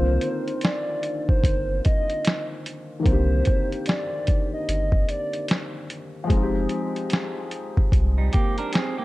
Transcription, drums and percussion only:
0.21 closed hi-hat medium
0.48 closed hi-hat soft
0.61 snare loud
0.61 closed hi-hat medium
1.03 closed hi-hat medium
1.29 kick medium
1.44 kick medium
1.44 closed hi-hat medium
1.85 kick medium
1.85 closed hi-hat medium
2.10 closed hi-hat soft
2.25 snare loud
2.25 closed hi-hat medium
2.66 closed hi-hat medium
3.06 kick loud
3.06 closed hi-hat medium
3.45 kick medium
3.45 closed hi-hat medium
3.72 closed hi-hat soft
3.86 snare loud
3.86 closed hi-hat medium
4.27 kick medium
4.27 closed hi-hat medium
4.69 closed hi-hat medium
4.92 kick medium
5.09 closed hi-hat medium
5.33 closed hi-hat soft
5.48 snare loud
5.48 closed hi-hat medium
5.90 closed hi-hat medium
6.30 kick loud
6.30 closed hi-hat medium
6.69 closed hi-hat medium
6.96 closed hi-hat soft
7.10 snare loud
7.10 closed hi-hat medium
7.51 closed hi-hat medium
7.77 kick medium
7.92 kick loud
7.92 closed hi-hat medium
8.33 kick medium
8.33 closed hi-hat medium
8.58 closed hi-hat soft
8.73 snare loud
8.73 closed hi-hat medium

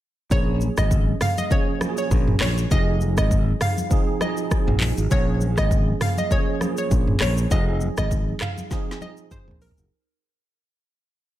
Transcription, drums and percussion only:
0.31 kick loud
0.31 low conga medium
0.31 shaker medium
0.61 high conga medium
0.61 shaker medium
0.77 kick medium
0.77 cross-stick loud
0.77 shaker medium
0.91 kick loud
0.91 low conga medium
0.91 shaker medium
1.08 high conga medium
1.21 cross-stick loud
1.21 mid tom medium
1.21 open hi-hat medium
1.21 low conga medium
1.21 shaker medium
1.37 high conga medium
1.37 shaker medium
1.51 kick loud
1.51 low conga medium
1.51 shaker medium
1.81 cross-stick loud
1.81 high conga medium
1.81 shaker soft
1.97 shaker medium
2.11 kick loud
2.11 shaker medium
2.28 mid tom loud
2.41 cross-stick loud
2.41 clap loud
2.41 open hi-hat medium
2.41 high conga medium
2.41 shaker medium
2.58 shaker medium
2.71 kick loud
2.71 low conga medium
2.71 shaker medium
3.01 high conga medium
3.01 shaker medium
3.17 kick medium
3.17 cross-stick loud
3.17 shaker medium
3.31 kick loud
3.31 low conga medium
3.31 shaker medium
3.48 high conga medium
3.61 cross-stick loud
3.61 mid tom medium
3.61 open hi-hat medium
3.61 low conga medium
3.61 shaker medium
3.77 high conga medium
3.77 shaker medium
3.91 kick loud
3.91 low conga medium
3.91 shaker medium
4.21 cross-stick loud
4.21 high conga medium
4.21 shaker medium
4.37 shaker medium
4.51 kick loud
4.51 cross-stick loud
4.51 shaker medium
4.67 mid tom loud
4.80 clap loud
4.80 open hi-hat medium
4.80 high conga medium
4.80 shaker medium
4.98 shaker medium
5.11 kick loud
5.11 low conga medium
5.11 shaker medium
5.41 high conga medium
5.41 shaker medium
5.57 kick medium
5.57 cross-stick loud
5.57 shaker medium
5.71 kick loud
5.71 low conga medium
5.71 shaker medium
5.88 high conga medium
6.01 cross-stick loud
6.01 mid tom loud
6.01 open hi-hat medium
6.01 low conga medium
6.01 shaker medium
6.17 high conga medium
6.17 shaker medium
6.31 kick loud
6.31 low conga medium
6.31 shaker medium
6.61 cross-stick medium
6.61 high conga medium
6.61 shaker medium
6.77 shaker medium
6.91 kick loud
6.91 shaker medium
7.07 mid tom loud
7.21 cross-stick loud
7.21 clap loud
7.21 open hi-hat medium
7.21 high conga medium
7.21 shaker medium
7.38 shaker medium
7.51 kick loud
7.51 low conga medium
7.51 shaker medium
7.81 high conga medium
7.81 shaker medium
7.97 kick medium
7.97 cross-stick loud
7.97 shaker medium
8.11 kick loud
8.11 low conga medium
8.11 shaker medium
8.29 high conga medium
8.41 cross-stick loud
8.41 clap loud
8.41 mid tom medium
8.41 low conga medium
8.41 shaker medium
8.57 high conga medium
8.57 shaker medium
8.71 kick loud
8.71 snare medium
8.71 low conga medium
8.71 shaker medium
8.91 snare medium
9.01 high conga medium
9.01 shaker medium
9.17 shaker medium
9.31 kick loud
9.31 mid tom medium
9.31 shaker medium
9.51 floor tom loud
9.61 open hi-hat medium
9.61 high conga medium
9.61 shaker medium
9.71 floor tom medium
9.78 shaker medium

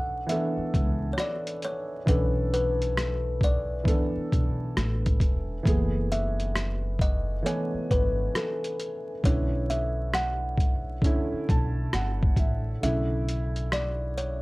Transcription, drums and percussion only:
0.29 closed hi-hat medium
0.74 kick medium
0.74 closed hi-hat medium
1.18 cross-stick loud
1.18 closed hi-hat medium
1.47 closed hi-hat medium
1.62 closed hi-hat medium
2.07 kick loud
2.07 closed hi-hat medium
2.54 closed hi-hat medium
2.82 closed hi-hat soft
2.97 cross-stick loud
2.97 closed hi-hat medium
3.41 kick medium
3.41 closed hi-hat medium
3.85 kick loud
3.85 closed hi-hat medium
4.32 kick medium
4.32 closed hi-hat medium
4.77 cross-stick loud
4.77 closed hi-hat medium
5.06 kick medium
5.06 closed hi-hat medium
5.20 kick medium
5.20 closed hi-hat medium
5.65 kick loud
5.65 closed hi-hat medium
6.12 closed hi-hat medium
6.40 closed hi-hat soft
6.55 cross-stick loud
6.55 closed hi-hat medium
6.99 kick medium
6.99 closed hi-hat medium
7.46 closed hi-hat medium
7.91 kick medium
7.91 closed hi-hat medium
8.35 cross-stick loud
8.35 closed hi-hat medium
8.64 closed hi-hat medium
8.80 closed hi-hat medium
9.24 kick loud
9.24 closed hi-hat medium
9.71 closed hi-hat medium
10.14 cross-stick loud
10.14 closed hi-hat medium
10.58 kick medium
10.58 closed hi-hat medium
11.02 kick loud
11.02 closed hi-hat medium
11.49 kick medium
11.49 closed hi-hat medium
11.93 cross-stick loud
11.93 closed hi-hat medium
12.23 kick medium
12.36 kick medium
12.36 closed hi-hat medium
12.83 closed hi-hat medium
13.29 closed hi-hat medium
13.56 closed hi-hat soft
13.72 cross-stick loud
13.72 closed hi-hat medium
14.18 closed hi-hat medium

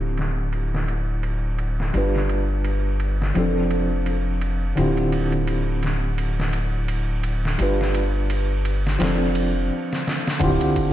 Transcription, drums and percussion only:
0.17 snare soft
0.17 ride medium
0.53 ride medium
0.75 snare soft
0.88 ride medium
1.23 ride medium
1.58 ride medium
1.80 snare soft
1.94 ride medium
2.16 snare soft
2.29 ride medium
2.64 ride medium
3.00 ride medium
3.22 snare soft
3.35 ride medium
3.71 ride medium
4.06 ride medium
4.41 ride medium
4.77 ride medium
4.97 ride soft
5.12 ride medium
5.32 ride soft
5.47 ride medium
5.83 snare soft
5.83 ride medium
6.18 ride medium
6.40 snare medium
6.53 ride medium
6.88 ride medium
7.23 ride medium
7.45 snare soft
7.59 ride medium
7.81 snare soft
7.95 ride medium
8.30 ride medium
8.65 ride medium
8.87 snare soft
9.00 snare medium
9.00 ride medium
9.35 ride medium
9.93 snare soft
10.07 snare medium
10.27 snare medium
10.41 kick loud
10.41 ride medium
10.61 ride soft
10.76 kick medium
10.76 ride medium

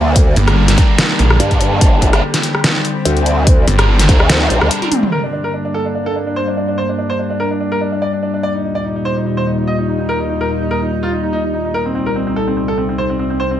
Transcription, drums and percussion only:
0.16 kick loud
0.16 closed hi-hat medium
0.36 closed hi-hat medium
0.48 cross-stick medium
0.48 closed hi-hat soft
0.68 snare soft
0.68 closed hi-hat medium
0.78 kick loud
0.78 closed hi-hat medium
0.98 snare loud
0.98 closed hi-hat medium
1.19 closed hi-hat medium
1.30 cross-stick medium
1.40 closed hi-hat medium
1.51 kick medium
1.51 closed hi-hat soft
1.61 closed hi-hat medium
1.81 kick loud
1.81 closed hi-hat medium
2.02 kick medium
2.02 closed hi-hat medium
2.13 cross-stick medium
2.13 closed hi-hat soft
2.34 snare soft
2.34 closed hi-hat medium
2.43 closed hi-hat medium
2.55 cross-stick medium
2.64 snare loud
2.64 closed hi-hat medium
2.85 closed hi-hat medium
3.05 closed hi-hat medium
3.17 closed hi-hat soft
3.26 closed hi-hat medium
3.47 kick loud
3.47 closed hi-hat medium
3.67 closed hi-hat medium
3.79 cross-stick medium
3.79 closed hi-hat soft
3.99 snare soft
3.99 closed hi-hat medium
4.09 kick loud
4.09 closed hi-hat medium
4.20 cross-stick medium
4.29 snare loud
4.29 closed hi-hat medium
4.50 closed hi-hat medium
4.61 cross-stick medium
4.71 closed hi-hat medium
4.82 closed hi-hat soft
4.82 high tom medium
4.92 closed hi-hat medium
4.92 mid tom medium
5.03 mid tom medium

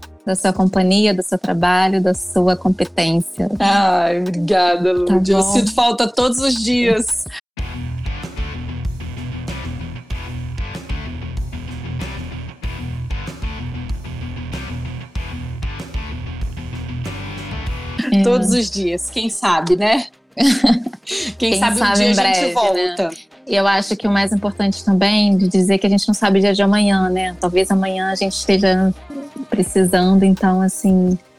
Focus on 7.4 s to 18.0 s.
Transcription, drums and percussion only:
7.59 kick loud
7.59 open hi-hat medium
8.06 kick loud
8.22 snare loud
8.22 open hi-hat soft
8.38 kick medium
8.85 kick loud
8.85 open hi-hat medium
9.17 snare soft
9.47 snare loud
9.47 open hi-hat medium
9.64 snare soft
10.10 kick loud
10.10 open hi-hat medium
10.58 kick loud
10.74 snare loud
10.74 open hi-hat medium
10.90 kick medium
11.37 kick loud
11.37 open hi-hat soft
11.70 snare soft
12.00 snare loud
12.00 open hi-hat soft
12.17 snare soft
12.64 kick loud
12.64 open hi-hat medium
13.11 kick loud
13.26 snare medium
13.26 open hi-hat medium
13.42 kick medium
13.89 kick loud
13.89 open hi-hat medium
14.53 snare loud
14.53 open hi-hat medium
15.15 kick loud
15.15 open hi-hat medium
15.63 kick loud
15.79 snare loud
15.79 open hi-hat medium
15.94 kick loud
16.41 kick medium
16.41 open hi-hat soft
16.74 snare soft
17.05 snare loud
17.05 open hi-hat medium
17.37 snare medium
17.51 floor tom medium
17.66 kick loud
17.66 open hi-hat medium

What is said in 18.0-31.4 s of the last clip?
É. Todos os dias. Quem sabe, né? Quem, Quem sabe, sabe um dia breve, a gente né? volta. Né? Eu acho que o mais importante também de dizer que a gente não sabe o dia de amanhã, né? Talvez amanhã a gente esteja precisando, então assim,